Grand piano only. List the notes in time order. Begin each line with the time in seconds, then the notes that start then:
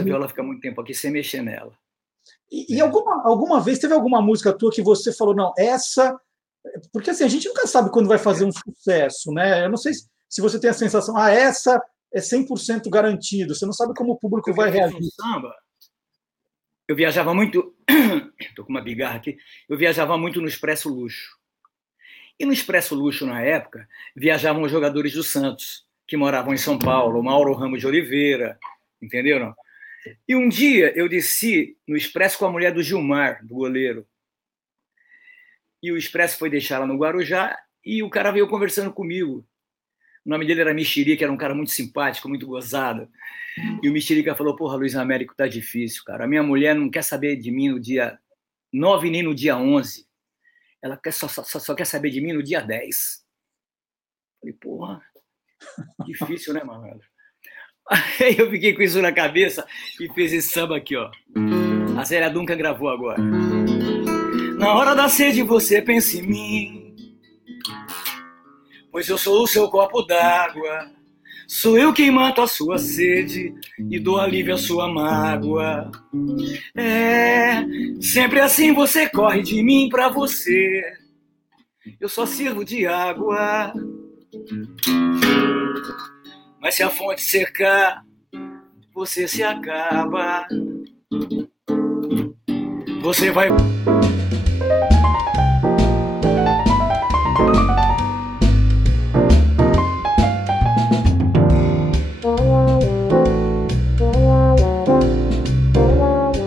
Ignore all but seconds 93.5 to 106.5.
93.87 G#3 A#3 C#4 E4
94.61 C5
94.70 D#5
94.82 G5
94.94 G#5
95.04 C6
95.14 A#5
95.27 G#5
95.38 G5
95.63 F3 A#3 D#4 G4
96.22 E3 A3 D4 G4 G5
96.37 F#5
96.46 A5
96.59 A#5
96.70 B5
96.80 E5
96.90 G5
97.02 B5
97.14 C6
97.25 A#5
97.36 F#3 A3 C4 C6
97.40 D#4
97.47 D#6
97.58 D6
97.69 F#5
97.77 A5
97.89 A#5
99.14 C3 F3 A#3 D4
99.58 C3 F3 A#3 D#4
99.78 C6
100.05 G#5
100.23 F5
100.49 G5
100.66 G#5
101.34 D#2 C3 F3 A#3 D4
103.10 E3 A3 D4 F#4
104.87 D3 G3 C4 F4
105.75 D3 G3 F4 C5